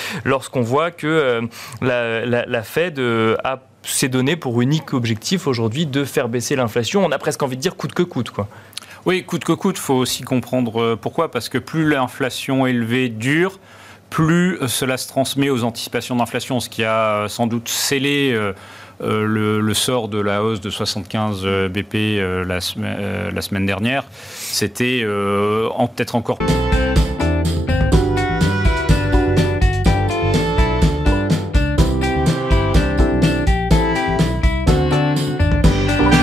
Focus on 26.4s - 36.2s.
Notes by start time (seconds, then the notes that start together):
Already playing: A2 E3 C4 E4 G4 A4
26.48 B1, snare, closed hi-hat, tambourine
26.72 C2 C4, kick, closed hi-hat, tambourine
26.96 kick, snare, closed hi-hat, tambourine
27.19 E2 C4 D4 E4 G4 A4, closed hi-hat, tambourine
27.45 snare, tambourine
27.57 high tom
27.69 G#1 C4, mid tom, tambourine
27.81 floor tom
27.92 G1 G2 G3 D4 F#4 G4 B4, kick, snare, closed hi-hat, tambourine
28.17 F#4, closed hi-hat, tambourine
28.29 A1
28.41 G2, snare, closed hi-hat, tambourine
28.65 D2 E4, kick, closed hi-hat, tambourine
28.77 closed hi-hat
28.89 G1 D4, kick, snare, closed hi-hat, tambourine
29.12 D4 F#4 G4 B4, kick, closed hi-hat, tambourine
29.26 F#1
29.37 D4, snare, closed hi-hat, tambourine
29.61 G1 F#4, kick, snare, closed hi-hat, tambourine
29.73 closed hi-hat
29.84 G1 G2 F3 D4 F4 G4 A4 B4, kick, snare, closed hi-hat, tambourine
30.08 F4, closed hi-hat, tambourine
30.22 G1
30.34 A1, snare, closed hi-hat, tambourine
30.58 B1 E4, kick, closed hi-hat, tambourine
30.82 D2, kick, snare, closed hi-hat, tambourine
31.05 G2 D4 F4 G4 A#4, kick, closed hi-hat, tambourine
31.12 B4
31.30 snare, closed hi-hat, tambourine
31.54 C#2 D4, kick, snare, closed hi-hat, tambourine
31.78 C2 C3 E3 C4 E4 G4 B4, kick, snare, closed hi-hat, tambourine
32.01 G4, closed hi-hat, tambourine
32.15 D2
32.26 C3, snare, closed hi-hat, tambourine
32.51 G1 E4, kick, closed hi-hat, tambourine
32.74 C2 D4, kick, snare, closed hi-hat, tambourine
32.97 C4 E4 G4 A4, kick, closed hi-hat, tambourine
33.12 B1
33.22 D4, snare, closed hi-hat, tambourine
33.47 A#1 G4, kick, closed hi-hat, tambourine
33.70 A1 A2 C3 A3 C4 E4 G4 A4, kick, snare, closed hi-hat, tambourine
33.95 G4, closed hi-hat, tambourine
34.08 A1
34.19 B1, snare, closed hi-hat, tambourine
34.43 C2 E4, kick, closed hi-hat, tambourine
34.66 D2 D3 C4 D4 F#4 A4, kick, snare, closed hi-hat, tambourine
34.91 D3 C4 D4 F#4 A4, closed hi-hat, tambourine
35.16 snare, tambourine
35.28 high tom
35.39 G#1 D4, mid tom, tambourine
35.52 floor tom
35.64 G1 G2 B3 D4 G4 B4 G5, kick, snare, crash, tambourine, muted conga
35.88 D4, closed hi-hat, tambourine
35.99 B1 B3 D4 G4 A#4
36.06 B4
36.12 D3 B3 G4, snare, closed hi-hat, tambourine, high conga